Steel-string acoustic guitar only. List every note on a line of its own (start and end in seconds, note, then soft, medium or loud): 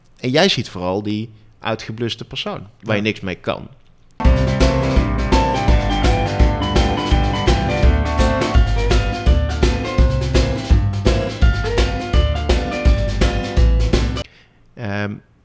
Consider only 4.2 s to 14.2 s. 4.25 4.93 C3 medium
4.60 4.95 E3 medium
4.60 4.95 A#3 medium
4.60 4.95 C4 medium
4.60 4.95 E4 medium
4.97 5.65 G2 medium
5.32 5.53 E3 medium
5.32 5.53 A#3 medium
5.32 5.53 C4 medium
5.32 5.52 E4 medium
5.54 5.68 C4 soft
5.54 5.67 E4 medium
5.68 6.02 G3 loud
6.03 6.24 G3 medium
6.03 6.25 B3 medium
6.03 6.24 F4 medium
6.26 6.40 B3 medium
6.26 6.39 F4 medium
6.39 7.08 D3 loud
6.75 6.96 G3 medium
6.75 6.97 B3 medium
6.75 6.96 F4 medium
6.97 7.11 B3 soft
6.97 7.10 F4 medium
7.11 7.45 G3 medium
7.46 7.68 G3 medium
7.46 7.68 B3 medium
7.46 7.67 F4 medium
7.68 7.83 B3 medium
7.68 7.82 F4 medium
7.82 8.16 D3 loud
8.18 8.39 D3 medium
8.18 8.40 A3 medium
8.18 8.40 C4 medium
8.18 8.39 F#4 medium
8.40 8.55 C4 medium
8.40 8.54 F#4 medium
8.54 8.89 G3 medium
8.90 9.11 G3 medium
8.90 9.12 B3 medium
8.90 9.11 F4 medium
9.12 9.27 B3 soft
9.12 9.26 F4 medium
9.26 9.95 D3 medium
9.62 9.83 G3 medium
9.62 9.84 B3 medium
9.62 9.83 F4 medium
9.84 9.98 B3 soft
9.84 9.97 F4 medium
9.98 10.67 C3 loud
10.33 10.55 E3 medium
10.33 10.55 A#3 medium
10.33 10.56 C4 medium
10.33 10.54 E4 medium
10.55 10.70 C4 soft
10.55 10.69 E4 medium
10.70 11.39 G2 medium
11.05 11.27 E3 medium
11.05 11.27 A#3 medium
11.05 11.27 C4 medium
11.05 11.26 E4 medium
11.27 11.42 C4 soft
11.27 11.41 E4 medium
11.41 11.76 G3 medium
11.77 11.98 G3 medium
11.77 11.99 B3 medium
11.77 11.98 F4 loud
11.99 12.14 B3 soft
11.99 12.13 F4 medium
12.13 12.82 D3 loud
12.49 12.71 G3 medium
12.49 12.71 B3 medium
12.49 12.70 F4 loud
12.71 12.85 B3 soft
12.71 12.85 F4 medium
12.85 13.19 G3 loud
13.21 13.56 G3 medium
13.21 13.56 B3 medium
13.21 13.56 F4 loud
13.56 13.91 E3 medium
13.93 14.22 D3 medium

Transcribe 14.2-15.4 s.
Um,